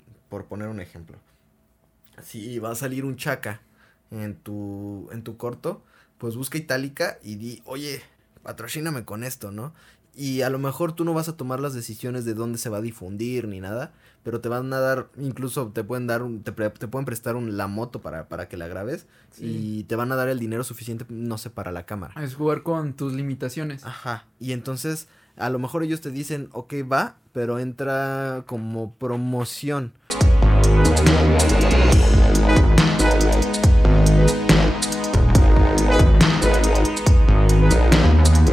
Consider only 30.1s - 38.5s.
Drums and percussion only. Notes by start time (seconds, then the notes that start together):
30.11 shaker
30.21 kick, closed hi-hat
30.64 closed hi-hat
30.85 closed hi-hat, shaker
30.97 shaker
31.06 snare, closed hi-hat
31.40 closed hi-hat, shaker
31.49 closed hi-hat
31.61 closed hi-hat
31.71 closed hi-hat
31.92 kick, closed hi-hat, crash
32.14 kick
32.35 closed hi-hat
32.56 kick, closed hi-hat
32.78 snare, closed hi-hat
32.99 shaker
33.11 closed hi-hat
33.21 closed hi-hat
33.32 closed hi-hat
33.42 closed hi-hat
33.54 shaker
33.64 kick, closed hi-hat
34.06 closed hi-hat
34.28 closed hi-hat, shaker
34.49 snare, closed hi-hat
34.82 closed hi-hat, shaker
34.92 closed hi-hat
35.04 closed hi-hat
35.14 kick, closed hi-hat
35.35 kick, closed hi-hat
35.56 kick
35.78 closed hi-hat
35.99 kick, closed hi-hat
36.21 snare, closed hi-hat
36.42 shaker
36.54 closed hi-hat
36.64 closed hi-hat
36.75 closed hi-hat
36.85 closed hi-hat
36.97 shaker
37.06 kick, closed hi-hat
37.49 closed hi-hat
37.71 closed hi-hat, shaker
37.92 snare, closed hi-hat
38.25 closed hi-hat, shaker
38.35 closed hi-hat
38.47 closed hi-hat